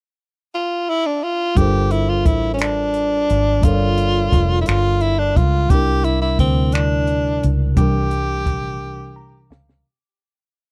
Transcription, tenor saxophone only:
0.55 F4
0.89 E4
1.06 D4
1.23 F4
1.58 G4
1.92 E4
2.09 F4
2.26 E4
2.54 C#4
2.61 D4
3.64 F4
4.62 E4
4.67 F4
5.01 E4
5.19 D4
5.37 F4
5.71 G4
6.05 E4
6.22 E4
6.40 C4
6.74 D4
7.77 G4

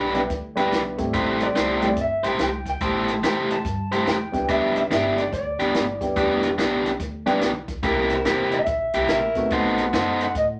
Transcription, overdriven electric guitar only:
Already playing: E3 D4 G4 B4
0.57 E3 D4 G4 B4
1.14 A3 E4 G4 C5
1.55 A3 E4 G4 C5
2.24 A3 E4 G4 C5
2.81 A3 E4 G4 C5
3.23 A3 E4 G4 C5
3.92 A3 E4 G4 C5
4.49 E3 B3 D4 G4
4.91 E3 B3 D4 G4
5.60 E3 B3 D4 G4
6.16 E3 B3 D4 G4
6.58 E3 B3 D4 G4
7.27 E3 B3 D4 G4
7.83 C3 A#3 E4 G4
8.26 C3 A#3 E4 G4
8.94 C3 A#3 E4 G4
9.52 B3 D#4 A4 C5
9.93 B3 D#4 A4 C5

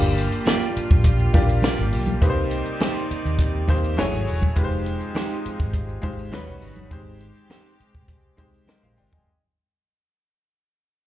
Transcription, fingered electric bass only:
Already playing: G1
0.77 muted fingered electric bass stroke
0.91 A#1
1.35 A#1
1.79 G#1
1.93 B1
2.22 C2
3.11 muted fingered electric bass stroke
3.25 D#2
3.69 D#2
3.98 F#1
4.13 G#1
4.28 E1
4.57 F1
5.46 muted fingered electric bass stroke
5.60 G#1
6.04 G#1
6.34 D#2
6.48 B1
6.63 G1
6.92 G#1
7.80 muted fingered electric bass stroke
7.95 C2
8.39 C2
8.83 A#1
8.98 G1

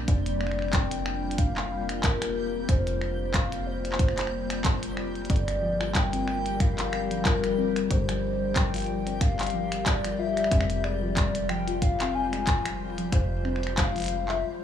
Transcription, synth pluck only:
5.62 F3
5.81 F4
6.13 C4
6.46 G3
6.60 F3
7.11 F3
7.25 F4
7.58 C4
7.91 G3
8.09 F3
8.56 F3
8.74 F4
9.07 C4
9.39 G3
9.54 F3
10.04 F3
10.19 F4
10.51 C4
10.84 G#3
11.02 F3
11.49 F3
11.68 F4
12.00 C4
12.33 G#3
12.47 F3
12.98 F3
13.12 F4
13.45 C4
13.78 G#3
13.96 F3

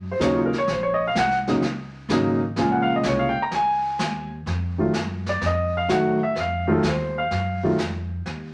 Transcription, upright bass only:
Already playing: F#2
0.19 D#2
0.68 A#1
1.15 C2
1.62 C#2
2.09 G#1
2.56 A#1
3.04 C2
3.37 muted upright bass stroke
3.51 C#2
3.99 D#2
4.46 F2
4.94 F#2
5.41 F2
5.89 A2
6.35 F2
6.83 D#2
7.31 F#2
7.78 F2
8.26 D#2

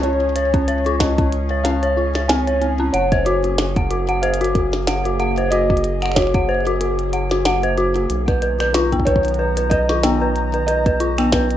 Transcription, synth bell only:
0.04 C#4
0.36 C#5
0.54 C#4
0.68 C#5
0.86 F4
1.00 C#4
1.18 C#4
1.51 C#5
1.65 C#4
1.83 C#5
1.97 F4
2.15 C#5
2.29 C4
2.47 C#5
2.62 C4
2.80 C#4
2.94 F#5
3.12 C5
3.26 F#4
3.44 F#4
3.77 F#5
3.91 F#4
4.09 F#5
4.23 C5
4.41 F#4
4.55 F#4
4.87 F#5
5.06 F#4
5.20 F#5
5.38 C5
5.52 F#4
5.70 F#4
6.02 F#5
6.16 F#4
6.35 F#5
6.49 C5
6.67 F#4
6.81 F#4
7.13 F#5
7.31 F#4
7.45 F#5
7.63 C5
7.78 F#4
7.96 F#4
8.28 B4
8.42 B4
8.60 B4
8.75 F4
8.93 B3
9.07 B4
9.39 B4
9.57 B4
9.71 B4
9.89 F4
10.04 B3
10.22 B4
10.54 B4
10.68 B4
10.86 B4
11.00 F4
11.18 B3
11.33 B4

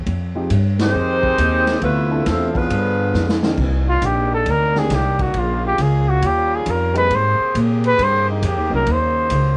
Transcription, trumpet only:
3.89 F4
4.05 G4
4.34 A4
4.50 A#4
4.78 G#4
4.95 G4
5.21 F#4
5.38 F4
5.67 G4
5.82 G#4
6.09 F#4
6.26 G4
6.55 G#4
6.70 A#4
6.97 B4
7.15 C5
7.86 B4
8.03 C5
8.30 D#4
8.47 G4
8.75 A#4
8.92 C5

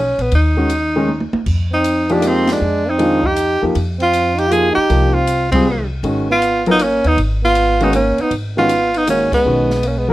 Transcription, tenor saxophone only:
Already playing: C#4
0.21 B3
0.35 D#4
1.74 D#4
2.12 D4
2.27 C4
2.52 D4
2.90 D#4
3.26 G4
4.02 F4
4.39 G4
4.52 G#4
4.75 G4
5.14 F4
5.52 C4
6.32 F4
6.71 D#4
6.83 C#4
7.08 D#4
7.45 F4
7.83 D#4
7.96 C#4
8.22 D#4
8.59 F4
8.97 D#4
9.10 C#4
9.34 B3
9.87 C#4
9.98 B3

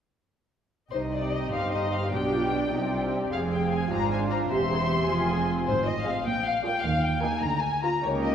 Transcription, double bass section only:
0.92 C2
1.52 G1
2.13 B1
2.73 C2
3.32 F1
3.92 G#1
4.51 E1
5.08 F1
5.67 G#1
6.25 A#1
6.84 D#2
7.42 D2
8.02 C#2

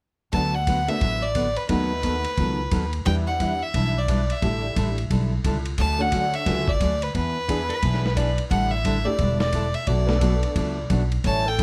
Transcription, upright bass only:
0.33 D2
1.01 A1
1.69 D#2
2.38 C#2
2.72 D#2
3.06 E2
3.74 B1
4.42 A1
4.76 A1
5.11 B1
5.45 C#2
5.78 D2
6.46 C#2
6.80 D2
7.15 E2
7.83 B1
8.51 A1
9.19 E1
9.87 B1
10.56 C#2
10.90 B1
11.24 A1

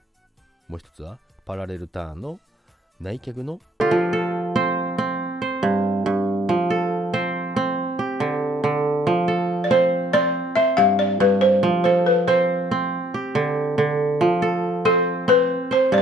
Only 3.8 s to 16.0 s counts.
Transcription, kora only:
Already playing: D3 G4 A4 B4
3.81 F4
3.91 F3
4.13 A4
4.56 C4 C5
4.98 C4
5.42 C5
5.63 G2
6.06 G2
6.49 F3
6.70 A4
7.13 C4 C5
7.56 C4
7.99 G4
8.20 D3
8.64 D3
9.07 F3
9.28 A4
9.71 C4 C5
10.14 C4
10.56 C5
10.78 G2
11.20 G2
11.63 F3
11.85 A4
12.28 C4 C5
12.71 C4
13.14 G4
13.35 D3
13.78 D3
14.21 F3
14.42 A4
14.85 C4 C5
15.28 C4
15.71 C5
15.92 G2

